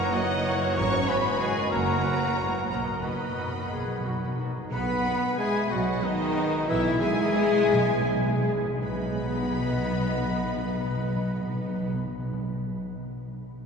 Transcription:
Already playing: bassoon E3, cello section A#3, clarinet F#4, oboe A#4, viola section C#5, flute F#5, violin section A#5
0.13 cello section F#3, french horn section A#3 E4, trumpet F#4, oboe F#4, flute C#5, viola section D#5, violin section F#5
0.47 french horn section A#3 E4, trumpet F#4, viola section C#5
0.76 double bass section G#1, cello section C#4, clarinet F#4, oboe C#5, flute A#5, violin section C#6
1.07 french horn section G#3 D#4, cello section B3, trumpet F#4, oboe B4, flute G#5, violin section B5
1.40 bassoon D#3, french horn section G#3 D#4, cello section G#3, trumpet F#4, oboe G#4, viola section B4, flute D#5, violin section G#5
1.70 double bass section F#1, timpani F#2, cello section A#3, oboe A#4, viola section C#5, flute F#5, violin section A#5
2.03 french horn section F#3 D#4, trumpet F#4, viola section B4
2.35 double bass section F#1, bassoon E3, french horn section F#3 E4, trumpet F#4, viola section C#5
2.68 double bass section B1, timpani B2, bassoon D#3, cello section A#3, clarinet F#4, oboe A#4, viola section D#5, flute F#5, violin section A#5
2.76 timpani B2
2.92 timpani B2
3.01 timpani B2, french horn section F#3 D#4, cello section B3, trumpet F#4, oboe B4, clarinet B4, flute F#5, violin section B5
3.08 timpani B2
3.17 timpani B2
3.25 timpani B2
3.33 timpani B2
3.37 timpani B2, french horn section F#3 D#4, trumpet F#4
3.48 timpani B2
3.55 timpani B2
3.63 timpani B2
3.70 double bass section B1, timpani B2, clarinet G#4
3.78 timpani B2
3.86 timpani B2
3.93 timpani B2
4.01 timpani B2, french horn section F#3 D#4, clarinet F#4
4.05 timpani B2, trumpet F#4
4.17 timpani B2
4.25 timpani B2
4.34 timpani B2, french horn section F#3 D#4
4.39 timpani B2, clarinet D#4, trumpet F#4
4.49 timpani B2
4.57 timpani B2
4.71 double bass section B1, timpani B2, french horn section B3, cello section B3, clarinet B4, viola section B4, flute F#5, violin section B5, oboe B5
5.07 violin section B3 D#4
5.39 cello section G#3, french horn section G#3, violin section B3 D#4 G#5, clarinet G#4, viola section G#4, flute E5, oboe G#5
5.71 double bass section B1, cello section F#3, french horn section F#3, clarinet F#4, viola section F#4, flute D#5, violin section F#5, oboe F#5
6.02 cello section D#3, french horn section D#3, violin section B3 D#4 D#5, clarinet D#4, viola section D#4, flute B4, oboe D#5
6.37 violin section B3 D#4
6.68 double bass section B1, timpani B2, french horn section E3, cello section E3, viola section E4, clarinet E4, flute B4, violin section E5, oboe E5
6.75 timpani B2
6.83 timpani B2
6.91 timpani B2
6.98 timpani B2, french horn section G#3, cello section G#3, violin section B3 E4 G#5, clarinet G#4, viola section G#4, oboe G#5
7.02 flute E5
7.14 timpani B2
7.22 timpani B2
7.30 timpani B2
7.35 timpani B2, violin section B3 E4
7.45 timpani B2
7.52 timpani B2
7.60 timpani B2
7.67 double bass section B1, timpani B2
7.75 timpani B2
7.83 timpani B2
7.91 timpani B2
7.99 timpani B2, violin section B3
8.03 violin section E4
8.08 timpani B2
8.17 timpani B2
8.27 timpani B2
8.36 timpani B2
8.43 timpani B2, violin section B3 E4
8.54 timpani B2
8.65 timpani B2
8.82 double bass section B1, timpani B2, french horn section B3, viola section B3, cello section B3, violin section B3 D#4 B5, clarinet B4, oboe B4, flute D#5
8.88 timpani B2
8.95 timpani B2
9.02 timpani B2
9.08 timpani B2
9.15 timpani B2
9.21 timpani B2
9.28 timpani B2
9.34 timpani B2
9.40 timpani B2
9.47 timpani B2
9.54 timpani B2
9.60 timpani B2
9.66 timpani B2
9.73 timpani B2
9.79 timpani B2
9.86 timpani B2
9.93 timpani B2
9.99 timpani B2
10.05 timpani B2
10.12 timpani B2
10.18 timpani B2
10.25 timpani B2
10.31 timpani B2
10.37 timpani B2
10.44 timpani B2
10.51 timpani B2
10.58 timpani B2
10.64 timpani B2
10.71 timpani B2
10.77 timpani B2
10.84 timpani B2
10.90 timpani B2
10.97 timpani B2
11.04 timpani B2
11.10 timpani B2
11.16 timpani B2
11.22 timpani B2
11.29 timpani B2
11.35 timpani B2
11.41 timpani B2
11.47 timpani B2
11.54 timpani B2
11.61 timpani B2
11.68 timpani B2
11.75 timpani B2
11.81 timpani B2
11.88 timpani B2
11.94 timpani B2
12.00 timpani B2
12.06 timpani B2
12.13 timpani B2
12.19 timpani B2
12.26 timpani B2
12.33 timpani B2
12.39 timpani B2
12.46 timpani B2
12.52 timpani B2

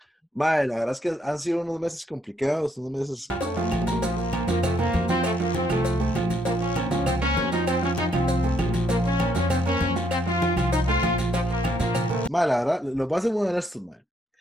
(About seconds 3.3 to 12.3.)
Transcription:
Already playing: upright bass F2
3.41 trombone section A3, upright piano C#4 C#5 C#6, cowbell, high conga, high timbale, long guiro, maracas
3.56 upright piano F3 F4 F5, high conga, low agogo, maracas
3.62 low timbale
3.71 upright bass A#1, cowbell, high conga, low agogo, short guiro, claves, maracas
3.82 low timbale
3.87 upright piano A#3 A#4 A#5, cowbell, high conga, short guiro, maracas
3.92 low timbale
4.02 trombone section F3, upright piano F3 F4 F5, cowbell, low agogo, long guiro, maracas
4.18 trombone section A#3, high conga, maracas
4.33 upright piano A#3 A#4 C5, cowbell, high conga, low agogo, short guiro, claves, maracas
4.47 upright bass F2, upright piano F3 F4 F5, trombone section A#3, cowbell, short guiro, maracas
4.63 trombone section A3, cowbell, high conga, low conga, low agogo, long guiro, claves, maracas
4.78 upright piano A#3 A#4 C5, trombone section A#3, high conga, low conga, low agogo, maracas
4.93 upright bass F2, upright piano A#3 A#4 C5, cowbell, high conga, low timbale, short guiro, maracas
5.09 upright piano F3 F4 F5, trombone section C4, high conga, low agogo, short guiro, maracas
5.24 trombone section A3, cowbell, low agogo, long guiro, claves, maracas
5.39 upright piano F3 F4 F5, trombone section A#3, high conga, maracas
5.54 trombone section C4, cowbell, high conga, low agogo, short guiro, maracas
5.69 upright bass C2, upright piano F3 F4 F5, trombone section A3, cowbell, high conga, low agogo, short guiro, claves, maracas
5.85 cowbell, high conga, long guiro, maracas
6.00 upright piano A3 A4 C5, high conga, low agogo, maracas
6.15 upright bass A#1, upright piano F3 F4 F5, cowbell, high conga, low timbale, low agogo, short guiro, claves, maracas
6.30 cowbell, high conga, short guiro, maracas
6.45 upright piano F3 F4 F5, trombone section A#3, cowbell, high conga, low agogo, long guiro, maracas
6.61 trombone section C#4, high conga, maracas
6.76 upright piano A#3 A#4 C5, cowbell, high conga, low agogo, short guiro, claves, maracas
6.91 upright bass C#2, upright piano F3 F4 F5, trombone section C#4, cowbell, high conga, short guiro, maracas
7.06 trombone section C4, cowbell, high conga, low conga, low agogo, long guiro, claves, maracas
7.22 upright piano A#3 A#4 C5, trombone section C#4, high conga, low agogo, maracas
7.36 upright bass F2, upright piano A#3 A#4 C5, cowbell, high conga, low timbale, short guiro, maracas
7.52 upright piano F3 F4 F5, trombone section D#4, low agogo, short guiro, maracas
7.67 trombone section C4, cowbell, high conga, low agogo, long guiro, claves, maracas
7.82 upright piano F3 F4 F5, trombone section C#4, high conga, maracas
7.98 trombone section D#4, cowbell, high conga, low agogo, short guiro, maracas
8.13 upright bass C2, upright piano F3 F4 F5, trombone section C4, cowbell, low agogo, short guiro, claves, maracas
8.28 cowbell, long guiro, maracas
8.43 upright piano A3 A4 C5, high conga, low agogo, maracas
8.59 upright bass A#1, upright piano F3 F4 F5, cowbell, high conga, low timbale, low agogo, short guiro, claves, maracas
8.74 cowbell, high conga, short guiro, maracas
8.89 upright piano F3 F4 F5, trombone section A#3, cowbell, low agogo, long guiro, maracas
9.05 trombone section C#4, maracas
9.20 upright piano A#3 A#4 C5, cowbell, high conga, low agogo, short guiro, claves, maracas
9.35 upright bass F2, upright piano F3 F4 F5, trombone section C#4, cowbell, high conga, short guiro, maracas
9.50 trombone section C4, cowbell, high conga, low conga, low agogo, long guiro, claves, maracas
9.65 upright piano A#3 A#4 C5, trombone section C#4, high conga, low agogo, maracas
9.80 upright bass F2, upright piano A#3 A#4 C5, cowbell, high conga, short guiro, maracas
9.96 upright piano F3 F4 F5, low agogo, short guiro, maracas
10.11 trombone section C4, cowbell, high conga, low agogo, long guiro, claves, maracas
10.26 upright piano F3 F4 F5, trombone section F4, high conga, maracas
10.42 cowbell, high conga, low agogo, short guiro, maracas
10.56 upright bass C2, upright piano F3 F4 F5, trombone section F4, cowbell, high conga, low agogo, short guiro, claves, maracas
10.72 trombone section D#4, cowbell, high conga, long guiro, maracas
10.87 upright piano A3 A4 C5, trombone section F4, high conga, low agogo, maracas
11.02 upright bass A#1, upright piano F3 F4 F5, cowbell, high conga, low timbale, low agogo, short guiro, claves, maracas
11.18 cowbell, high conga, short guiro, maracas
11.33 upright piano F3 F4 F5, trombone section F3, cowbell, low agogo, long guiro, maracas
11.49 trombone section A#3, high conga, maracas
11.64 upright piano A#3 A#4 C5, cowbell, high conga, low agogo, short guiro, claves, maracas
11.79 upright bass A#2, upright piano F3 F4 F5, trombone section A#3, cowbell, high conga, short guiro, maracas
11.95 cowbell, high conga, low conga, low agogo, long guiro, claves, maracas
12.09 trombone section A3, upright piano A#3 A#4 C5, high conga, low conga, low agogo, maracas

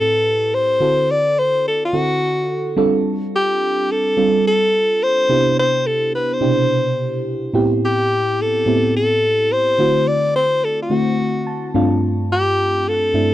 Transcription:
Already playing: fm electric piano A2 C4 E4 G4 B4
0.00 alto saxophone A4
0.54 alto saxophone C5
0.80 fm electric piano D3 C4 E4 F#4 A4
1.11 alto saxophone D5
1.39 alto saxophone C5
1.68 alto saxophone A4
1.85 alto saxophone F#4
1.93 fm electric piano D3 C4 E4 F#4 A4
2.76 fm electric piano G3 C4 D4 F4 A4
3.36 alto saxophone G4
3.91 alto saxophone A4
4.17 fm electric piano G3 C4 D4 F4 A4
4.47 alto saxophone A4
5.03 alto saxophone C5
5.29 fm electric piano C3 B3 D4 E4 G4
5.59 alto saxophone C5
5.87 alto saxophone A4
6.15 alto saxophone B4
6.33 alto saxophone C5
6.41 fm electric piano B2 C3 D4 E4 G4
7.53 fm electric piano A2 B3 C4 E4 G4
7.85 alto saxophone G4
8.41 alto saxophone A4
8.66 fm electric piano A2 B3 C4 E4 G4
8.96 alto saxophone A4
9.52 alto saxophone C5
9.78 fm electric piano D3 A3 C4 E4 F#4
10.08 alto saxophone D5
10.36 alto saxophone C5
10.64 alto saxophone A4
10.82 alto saxophone F#4
10.90 fm electric piano D3 A3 C4 E4 F#4
11.47 fm electric piano A5
11.74 fm electric piano G2 A3 C4 D4 F4
12.32 alto saxophone G4
12.88 alto saxophone A4
13.14 fm electric piano G2 A3 C4 D4 E4

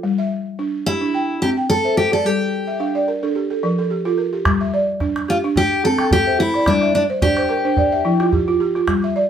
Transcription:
0.03 balafon G3
0.18 balafon E5
0.59 balafon D4
0.86 steel-string acoustic guitar E4, balafon G4
1.01 balafon D4
1.14 balafon G5
1.42 balafon C4, steel-string acoustic guitar G4
1.57 balafon G5
1.70 steel-string acoustic guitar A4
1.85 balafon C5 E5
1.97 steel-string acoustic guitar G4
2.12 steel-string acoustic guitar A4, balafon D5
2.25 balafon G3, steel-string acoustic guitar G4
2.67 balafon E5
2.80 balafon D4 F5
2.95 balafon D5
3.08 balafon A#4
3.23 balafon D4 A4
3.35 balafon G4
3.50 balafon A4
3.63 balafon F3 A#4
3.78 balafon A4
3.90 balafon G4
4.05 balafon F4 A4
4.18 balafon A#4
4.33 balafon G4
4.45 balafon G3, calabash thump, calabash click
4.61 balafon E5
4.74 balafon D5
5.00 balafon D4, calabash thump, calabash click
5.16 calabash click
5.28 steel-string acoustic guitar F4, balafon G4, calabash click
5.44 balafon D4
5.56 steel-string acoustic guitar G4, balafon G5, calabash thump
5.84 balafon C4, steel-string acoustic guitar A4
5.99 balafon G5, calabash click
6.11 steel-string acoustic guitar G4, calabash thump
6.27 balafon C5 E5
6.40 steel-string acoustic guitar E4
6.54 balafon D5, calabash click
6.66 balafon G3, steel-string acoustic guitar D4, calabash thump, calabash click
6.82 balafon E5, calabash click
6.94 steel-string acoustic guitar D4, balafon D5
7.10 balafon C5
7.22 balafon D4 D5, steel-string acoustic guitar G4, calabash thump, calabash click
7.37 balafon C5, calabash click
7.49 balafon A#4, calabash click
7.65 balafon D4 C5
7.77 balafon D5, calabash thump
7.92 balafon E5
8.05 balafon F3 E4
8.20 balafon F4, calabash click
8.32 balafon G4, calabash thump
8.48 balafon F4
8.60 balafon G4
8.75 balafon F4, calabash click
8.88 balafon G3, calabash thump, calabash click
9.03 balafon E5, calabash click
9.16 balafon D5

